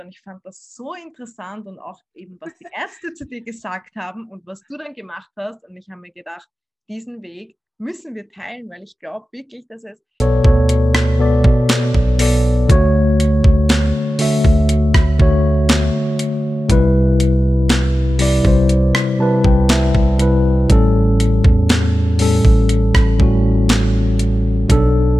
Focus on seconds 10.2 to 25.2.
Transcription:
Already playing: B1 D5
10.20 B2 B3 A4 C#5
10.43 D2 B2 B3 A4 C#5, kick
10.69 closed hi-hat
10.95 cross-stick, snare
11.18 C#2 B2 B3 A4 D5
11.44 B2, kick
11.69 snare, closed hi-hat
11.94 B1, kick
12.18 B2 B3 A4 D5, open hi-hat
12.68 D2 D3 A3 F#4 C#5, kick, closed hi-hat
13.20 closed hi-hat
13.44 D2, kick
13.69 snare, closed hi-hat
14.18 D3 A3 F#4 E5, open hi-hat
14.45 D2, kick
14.69 closed hi-hat
14.94 D2, kick, cross-stick
15.18 D3 A3 F#4 C#5, kick
15.69 snare, closed hi-hat
16.19 closed hi-hat
16.69 C2 C3 G3 E4 B4, kick, closed hi-hat
17.20 closed hi-hat
17.69 snare, closed hi-hat
18.18 C3 G3 E4 D5, open hi-hat
18.44 C2 C3 G3 E4 C5, kick
18.69 closed hi-hat
18.95 cross-stick
19.18 C3 G3 E4 B4 A5
19.44 C2 G5, kick
19.69 E5, snare, closed hi-hat
19.95 C2, kick
20.19 C3 G3 E4 B4, closed hi-hat
20.68 A1 A2 G3 C#4 A4, kick, closed hi-hat
21.20 closed hi-hat
21.44 E2, kick
21.69 snare, closed hi-hat
22.18 A2 G3 C#4 A4, open hi-hat
22.45 A1, kick
22.69 closed hi-hat
22.95 A1, kick, cross-stick
23.18 A2 G3 C#4 F#4, kick
23.69 snare, closed hi-hat
24.19 closed hi-hat
24.68 B1 B2 F#3 D4 A4, kick, closed hi-hat

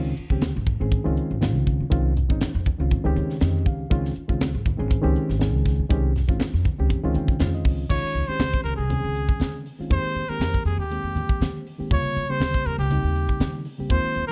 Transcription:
Already playing: C#2 D#3 G#3 C4 C#4 F4
0.17 C#4 F4, muted upright bass stroke, closed hi-hat, muted conga
0.30 C#2 D#3 G#3 C4 C#4 G4, kick
0.42 snare, closed hi-hat, high conga
0.56 G#1 D#4
0.66 kick, closed hi-hat, high conga
0.80 G#1 D#3 G#3 C4 C#4 G#4
0.92 kick, closed hi-hat
1.04 C#2 D#3 G#3 C4 C#4 F4
1.17 closed hi-hat
1.31 G#1
1.41 D#3 G#3 C4 C#4 F4, snare, closed hi-hat, high conga
1.55 C#2
1.67 kick, closed hi-hat, muted conga
1.80 C#3
1.90 C2 D#3 G#3 C4 C#4 F4, kick, closed hi-hat
2.16 C#4 F4, closed hi-hat, muted conga, low conga
2.29 G#1 D#3 G#3 C4 C#4 D#4, kick
2.41 muted upright bass stroke, snare, closed hi-hat, high conga
2.54 F2 C#4 D#4
2.66 kick, closed hi-hat, high conga
2.79 C#2 D#3 G#3 C4 C#4 F4
2.91 kick, closed hi-hat, muted conga, low conga
3.04 C#2 D#3 G#3 C4 C#4 G4
3.16 C#3 C#5, closed hi-hat, high conga
3.30 snare
3.41 F2 D#3 G#3 C4 C#4 G4 D#5, snare, closed hi-hat, high conga
3.66 C#2 F5, kick, closed hi-hat, muted conga
3.90 C#2 D#3 G#3 C4 C#4 F4, kick, closed hi-hat
4.05 snare
4.15 C#4 F4, muted upright bass stroke, closed hi-hat, muted conga
4.28 C#2 D#3 G#3 C4 C#4 F4, kick
4.41 snare, closed hi-hat, high conga
4.53 G#1 C#4 G#4
4.66 kick, closed hi-hat, high conga
4.77 G#1 D#3 G#3 C4 C#4 G#4
4.91 kick, closed hi-hat
5.02 C#2 D#3 G#3 C4 C#4 G4
5.16 closed hi-hat
5.29 G#1, snare
5.39 D#3 G#3 C4 C#4 G#4, snare, closed hi-hat, high conga
5.54 C#2
5.66 kick, snare, closed hi-hat
5.79 C#3
5.89 C2 D#3 G#3 C4 C#4 G4, kick, closed hi-hat
6.15 C#4 F4, snare, closed hi-hat, muted conga, low conga
6.28 G#1 D#3 G#3 C4 C#4 F4, kick
6.40 muted upright bass stroke, snare, closed hi-hat, high conga
6.54 F2 F4, snare
6.65 kick, closed hi-hat, high conga
6.78 C#2 D#3 G#3 C4 C#4 G4
6.90 kick, closed hi-hat, muted conga, low conga
7.04 C#2 D#3 G#3 C4 C#4 F4
7.15 C#3 G5, closed hi-hat, high conga
7.28 kick
7.39 F2 D#3 G#3 C4 C#4 F4 F5, snare, closed hi-hat, high conga
7.54 D#5
7.65 C#2, kick, open hi-hat
7.89 C#2 D#3 G#3 C#4 D#4 F4 C#5, kick, crash, muted conga
8.03 muted upright bass stroke
8.15 C#2, closed hi-hat
8.28 D#3 G#3 C4 C#4 G4 C5, muted upright bass stroke
8.40 C#2, snare, closed hi-hat, high conga
8.54 kick
8.64 C#2 A#4, closed hi-hat, muted conga
8.77 C2 G#4
8.90 D#3 G#3 C4 C#4 G#4, closed hi-hat, muted conga, high conga
9.04 C#2
9.15 closed hi-hat, muted conga
9.29 kick
9.40 C#3, snare, closed hi-hat, high conga
9.66 open hi-hat
9.79 D#3 G#3 C4 C#4 F4, muted upright bass stroke
9.90 F2 D#3 G#3 A#3 C4 G4 C5, kick, closed hi-hat
10.04 muted upright bass stroke
10.15 F2, closed hi-hat
10.29 D#3 G#3 A#3 C4 G4 A#4, muted upright bass stroke
10.39 F2, snare, closed hi-hat, high conga
10.54 kick
10.65 F2 G#4, closed hi-hat, muted conga
10.78 D#2 G4
10.90 D#3 G#3 A#3 C4 G4, closed hi-hat, muted conga
11.03 F2
11.16 closed hi-hat, muted conga, high conga, low conga
11.29 kick
11.41 F3, snare, closed hi-hat, high conga
11.67 open hi-hat
11.78 D#3 G#3 A#3 C4 G4, muted upright bass stroke
11.90 D#2 C3 C#3 G3 A#3 F4 C#5, kick, closed hi-hat
12.04 muted upright bass stroke
12.16 D#2, closed hi-hat
12.29 C#3 G3 A#3 C4 G4 C5, muted upright bass stroke
12.40 D#2, snare, closed hi-hat, high conga
12.54 kick
12.66 D#2 A#4, closed hi-hat
12.78 C#2 G4
12.90 C#3 G3 A#3 C4 D#4, closed hi-hat, muted conga, high conga
13.04 D#2
13.16 closed hi-hat, muted conga
13.29 kick
13.40 D#3, snare, closed hi-hat, high conga
13.65 open hi-hat
13.78 C#3 G3 A#3 C4 G4, muted upright bass stroke
13.90 D#2 D#3 G#3 A#3 C4 F4 C5, kick, closed hi-hat
14.15 D#2, closed hi-hat
14.28 D#3 A#4

